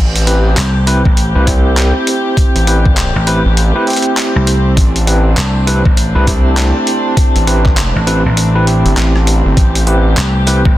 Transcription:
0.00 0.55 A1 loud
0.00 10.77 A3 medium
0.00 10.77 C4 medium
0.00 4.77 G4 medium
0.16 closed hi-hat medium
0.27 0.49 C4 medium
0.27 0.49 E4 medium
0.27 0.49 G4 medium
0.27 0.49 B4 medium
0.27 closed hi-hat medium
0.57 1.03 C2 medium
0.57 clap loud
0.57 closed hi-hat medium
0.87 1.02 C4 loud
0.87 1.02 E4 medium
0.87 1.02 G4 medium
0.87 1.02 B4 loud
0.87 closed hi-hat medium
1.05 1.33 A1 medium
1.05 kick loud
1.17 closed hi-hat medium
1.35 1.93 C2 medium
1.35 1.45 C4 medium
1.35 1.45 E4 medium
1.35 1.45 G4 medium
1.35 1.45 B4 loud
1.47 2.64 C4 medium
1.47 2.64 E4 medium
1.47 2.64 G4 medium
1.47 kick medium
1.47 cross-stick soft
1.47 closed hi-hat medium
1.77 clap loud
1.77 closed hi-hat medium
2.07 closed hi-hat medium
2.37 kick loud
2.37 closed hi-hat medium
2.55 3.13 A1 loud
2.55 closed hi-hat medium
2.67 2.89 C4 medium
2.67 2.89 E4 medium
2.67 2.89 G4 medium
2.67 2.89 B4 medium
2.67 closed hi-hat medium
2.86 kick loud
2.97 clap loud
2.97 closed hi-hat medium
3.16 3.43 A1 medium
3.27 3.42 C4 medium
3.27 3.42 E4 medium
3.27 3.42 G4 medium
3.27 3.42 B4 loud
3.27 closed hi-hat medium
3.45 3.73 A1 loud
3.57 closed hi-hat medium
3.75 3.85 C4 medium
3.75 3.85 E4 medium
3.75 3.85 G4 medium
3.75 3.85 B4 loud
3.87 5.04 C4 medium
3.87 5.04 E4 medium
3.87 5.04 G4 medium
3.87 5.04 C5 medium
3.87 closed hi-hat soft
3.90 closed hi-hat soft
3.93 closed hi-hat soft
3.96 closed hi-hat soft
3.96 closed hi-hat medium
4.02 closed hi-hat medium
4.17 clap loud
4.17 closed hi-hat medium
4.36 4.75 C2 medium
4.47 closed hi-hat medium
4.77 5.35 A1 loud
4.77 9.57 D4 medium
4.77 kick loud
4.77 closed hi-hat medium
4.96 closed hi-hat medium
5.07 5.29 C4 medium
5.07 5.29 E4 medium
5.07 5.29 G4 medium
5.07 5.29 B4 medium
5.07 closed hi-hat medium
5.37 5.83 C2 loud
5.37 clap loud
5.37 closed hi-hat medium
5.67 5.82 C4 loud
5.67 5.82 E4 medium
5.67 5.82 G4 medium
5.67 5.82 B4 loud
5.67 closed hi-hat medium
5.85 6.13 A1 medium
5.85 kick loud
5.97 closed hi-hat medium
6.15 6.73 C2 loud
6.15 6.25 C4 medium
6.15 6.25 E4 medium
6.15 6.25 G4 medium
6.15 6.25 B4 loud
6.27 7.44 C4 medium
6.27 7.44 E4 medium
6.27 7.44 G4 medium
6.27 7.44 C5 medium
6.27 kick medium
6.27 cross-stick soft
6.27 closed hi-hat medium
6.57 clap loud
6.57 closed hi-hat medium
6.87 closed hi-hat medium
7.17 kick loud
7.17 closed hi-hat medium
7.36 7.93 A1 loud
7.36 closed hi-hat medium
7.47 7.69 C4 medium
7.47 7.69 E4 medium
7.47 7.69 G4 medium
7.47 7.69 B4 medium
7.47 closed hi-hat medium
7.65 kick loud
7.65 clap soft
7.77 clap loud
7.77 closed hi-hat medium
7.96 8.23 A1 medium
8.07 8.22 C4 loud
8.07 8.22 E4 medium
8.07 8.22 G4 medium
8.07 8.22 B4 loud
8.07 closed hi-hat medium
8.26 8.83 A1 loud
8.37 closed hi-hat medium
8.55 8.65 C4 medium
8.55 8.65 E4 medium
8.55 8.65 G4 medium
8.55 8.65 B4 loud
8.67 9.84 C4 medium
8.67 9.84 E4 medium
8.67 9.84 G4 medium
8.67 9.84 C5 medium
8.67 closed hi-hat medium
8.85 8.95 G1 loud
8.85 closed hi-hat soft
8.97 9.43 A1 loud
8.97 clap loud
8.97 closed hi-hat medium
9.16 cross-stick soft
9.27 closed hi-hat medium
9.45 9.55 G1 medium
9.57 10.15 A1 loud
9.57 10.77 G4 medium
9.57 kick loud
9.57 closed hi-hat medium
9.75 closed hi-hat medium
9.87 10.09 C4 medium
9.87 10.09 E4 medium
9.87 10.09 G4 medium
9.87 10.09 B4 medium
9.87 closed hi-hat medium
10.17 10.63 C2 medium
10.17 clap loud
10.17 closed hi-hat medium
10.47 10.62 C4 medium
10.47 10.62 E4 medium
10.47 10.62 G4 medium
10.47 10.62 B4 loud
10.47 closed hi-hat medium
10.47 shaker medium
10.65 10.77 A1 medium
10.65 kick loud

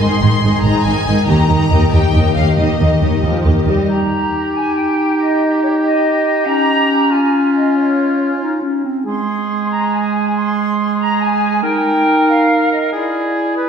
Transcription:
0.00 0.08 G#1 soft
0.00 0.08 G#2 soft
0.00 0.21 D#3 soft
0.00 0.22 D#4 soft
0.00 0.21 G#4 soft
0.00 0.21 D#5 soft
0.00 0.64 C6 medium
0.21 0.29 G#1 soft
0.21 0.30 G#2 soft
0.21 0.42 D#3 soft
0.21 0.42 D#4 soft
0.21 0.42 G#4 soft
0.21 0.42 D#5 soft
0.42 0.50 G#1 soft
0.42 0.52 G#2 soft
0.42 0.64 D#3 soft
0.42 0.64 D#4 soft
0.42 0.64 G#4 soft
0.42 0.64 D#5 soft
0.63 0.71 G#1 soft
0.63 0.73 G#2 soft
0.63 0.86 D#3 soft
0.63 0.86 D#4 soft
0.63 0.83 G#4 soft
0.63 0.83 D#5 soft
0.63 0.85 A#5 medium
0.83 0.93 G#1 soft
0.83 0.94 G#2 soft
0.83 1.08 D#3 soft
0.83 1.05 G#4 soft
0.83 1.05 D#5 soft
0.83 1.27 G#5 medium
0.87 1.07 D#4 soft
1.06 1.14 G#1 soft
1.06 1.16 G#2 soft
1.06 1.28 D#3 soft
1.06 1.28 D#4 soft
1.06 1.28 G#4 soft
1.06 1.26 D#5 soft
1.27 1.36 D#2 soft
1.27 1.37 D#2 soft
1.27 1.48 D#3 soft
1.27 1.48 D#4 soft
1.27 1.47 G4 soft
1.27 1.48 D#5 soft
1.27 1.91 A#5 medium
1.48 1.57 D#2 soft
1.48 1.58 D#2 soft
1.48 1.70 D#3 soft
1.48 1.70 D#4 soft
1.48 1.69 G4 soft
1.48 1.69 D#5 soft
1.70 1.78 D#2 soft
1.70 1.80 D#2 soft
1.70 1.91 D#3 soft
1.70 1.91 D#4 soft
1.70 1.90 G4 soft
1.70 1.90 D#5 soft
1.91 1.99 D#2 soft
1.91 2.01 D#2 soft
1.91 2.13 D#3 soft
1.91 2.13 D#4 soft
1.91 2.12 G4 soft
1.91 2.12 D#5 soft
1.91 2.36 G5 medium
2.13 2.21 D#2 soft
2.13 2.24 D#2 soft
2.13 2.34 D#3 soft
2.13 2.34 D#4 soft
2.13 2.34 G4 soft
2.13 2.34 D#5 soft
2.35 2.43 D#2 soft
2.35 2.45 D#2 soft
2.35 2.56 D#3 soft
2.35 2.56 D#4 soft
2.35 2.56 G4 soft
2.35 2.57 D#5 soft
2.35 2.57 F5 medium
2.57 2.65 D#2 soft
2.57 2.67 D#2 soft
2.57 2.78 D#3 soft
2.57 2.77 D#4 soft
2.57 2.79 G4 soft
2.57 3.22 D#5 soft
2.57 2.78 D#5 soft
2.79 2.87 D#2 soft
2.79 2.89 D#2 soft
2.79 3.00 D#3 soft
2.79 3.00 D#4 soft
2.79 3.00 G4 soft
2.79 3.00 D#5 soft
3.01 3.09 D#2 soft
3.01 3.10 D#2 soft
3.01 3.23 D#3 soft
3.01 3.23 D#4 soft
3.01 3.22 G4 soft
3.01 3.21 D#5 soft
3.22 3.31 D#2 soft
3.22 3.32 D#2 soft
3.22 3.43 F3 soft
3.22 3.41 G4 soft
3.22 3.42 D#5 soft
3.43 3.54 D#2 soft
3.43 3.67 D#3 soft
3.43 3.65 G4 soft
3.43 3.65 D#5 soft
3.66 3.75 D#2 soft
3.66 3.89 G3 soft
3.66 3.88 G4 soft
3.66 3.88 D#5 soft
3.88 6.42 D#4 soft
3.88 7.12 G4 soft
3.88 4.49 A#5 medium
4.53 4.74 G#5 medium
4.76 5.17 G5 medium
5.18 5.60 D#5 medium
5.61 5.67 C#5 medium
5.83 6.46 D#5 medium
6.46 8.32 C#4 medium
6.46 7.11 A#5 medium
7.11 8.84 F4 soft
7.11 7.54 G#5 medium
7.55 7.76 D#5 soft
7.75 8.39 C#5 medium
8.40 8.60 D#4 soft
8.62 8.83 C#4 soft
8.84 9.05 C4 soft
9.06 11.65 G#3 medium
9.06 11.60 G#4 soft
9.06 9.66 C6 medium
9.70 9.91 A#5 medium
9.92 10.35 G#5 medium
10.34 10.98 C6 medium
10.99 11.20 A#5 medium
11.20 11.63 G#5 medium
11.62 12.75 D#4 medium
11.62 12.90 A#4 medium
11.62 12.26 G5 medium
12.28 12.70 F5 medium
12.71 12.92 D#5 medium
12.92 13.69 E4 soft
12.92 13.52 G#4 soft
12.92 13.69 D5 medium
13.57 13.69 B4 soft

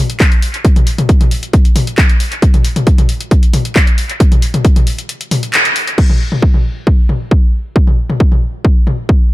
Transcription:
0.10 closed hi-hat soft
0.20 kick loud
0.20 clap loud
0.20 closed hi-hat medium
0.32 closed hi-hat soft
0.42 open hi-hat medium
0.54 closed hi-hat soft
0.65 kick loud
0.65 closed hi-hat medium
0.76 closed hi-hat medium
0.76 mid tom loud
0.87 open hi-hat loud
0.98 closed hi-hat soft
0.98 mid tom loud
1.09 kick loud
1.09 closed hi-hat medium
1.21 closed hi-hat soft
1.21 mid tom loud
1.31 open hi-hat medium
1.43 closed hi-hat medium
1.53 kick loud
1.53 closed hi-hat medium
1.65 closed hi-hat medium
1.76 open hi-hat loud
1.76 mid tom loud
1.87 closed hi-hat soft
1.98 kick loud
1.98 clap loud
1.98 closed hi-hat medium
2.09 closed hi-hat medium
2.20 open hi-hat medium
2.32 closed hi-hat soft
2.42 kick loud
2.42 closed hi-hat medium
2.54 closed hi-hat medium
2.54 mid tom medium
2.65 open hi-hat loud
2.76 closed hi-hat medium
2.76 mid tom medium
2.87 kick loud
2.87 closed hi-hat medium
2.98 closed hi-hat medium
2.98 mid tom loud
3.09 open hi-hat medium
3.21 closed hi-hat medium
3.31 kick loud
3.31 closed hi-hat medium
3.43 closed hi-hat medium
3.54 open hi-hat loud
3.54 mid tom loud
3.65 closed hi-hat soft
3.76 kick loud
3.76 clap loud
3.76 closed hi-hat medium
3.87 closed hi-hat medium
3.98 open hi-hat medium
4.10 closed hi-hat medium
4.20 kick loud
4.20 closed hi-hat medium
4.32 closed hi-hat medium
4.32 mid tom medium
4.42 open hi-hat loud
4.54 closed hi-hat medium
4.54 mid tom loud
4.65 kick loud
4.65 closed hi-hat medium
4.76 closed hi-hat medium
4.76 mid tom loud
4.87 open hi-hat medium
4.99 closed hi-hat medium
5.09 closed hi-hat medium
5.21 closed hi-hat medium
5.31 open hi-hat loud
5.31 mid tom medium
5.43 closed hi-hat medium
5.54 clap loud
5.54 closed hi-hat medium
5.65 closed hi-hat medium
5.76 open hi-hat medium
5.87 closed hi-hat soft
5.98 kick loud
5.98 crash medium
6.10 mid tom medium
6.32 mid tom medium
6.42 kick loud
6.54 mid tom medium
6.87 kick loud
7.09 mid tom medium
7.31 kick loud
7.76 kick loud
7.87 mid tom medium
8.10 mid tom medium
8.20 kick loud
8.32 mid tom medium
8.65 kick loud
8.87 mid tom medium
9.09 kick loud

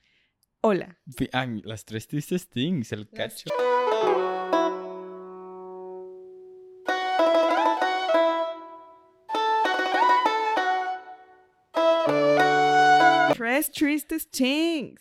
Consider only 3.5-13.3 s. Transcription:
3.55 3.88 B4 medium
3.59 3.87 B3 medium
3.87 4.03 A4 medium
3.91 4.04 A3 medium
4.01 5.92 F#3 medium
4.01 4.65 F#4 medium
4.07 4.49 F#3 medium
4.53 4.66 E4 medium
6.88 7.17 F#4 medium
6.88 7.21 F#5 medium
7.19 7.25 E4 medium
7.19 7.50 E5 medium
7.26 7.33 E4 medium
7.34 7.41 E4 medium
7.43 7.49 E4 medium
7.49 7.56 E4 medium
7.49 7.79 A5 medium
7.57 7.63 E4 soft
7.65 7.71 E4 medium
7.80 8.09 F#4 medium
7.80 8.10 F#5 medium
8.09 8.40 E5 medium
8.14 8.41 E4 medium
9.31 9.62 A4 medium
9.31 9.66 A5 medium
9.65 9.71 F#4 medium
9.65 9.94 F#5 medium
9.74 9.78 F#4 medium
9.79 9.84 F#4 medium
9.86 9.92 F#4 medium
9.92 10.00 F#4 medium
9.92 10.17 B5 medium
10.02 10.08 F#4 soft
10.09 10.15 F#4 medium
10.17 10.26 B5 medium
10.25 10.54 A4 medium
10.25 10.58 A5 medium
10.57 10.85 F#4 medium
10.57 10.86 F#5 medium
11.76 12.05 E4 medium
11.76 12.00 E5 medium
12.00 12.07 E5 medium
12.06 13.27 D3 medium
12.06 12.37 D4 medium
12.06 12.39 D5 medium
12.37 12.96 F#4 medium
12.37 13.32 F#5 loud
13.00 13.29 E4 medium
13.28 13.33 D3 medium

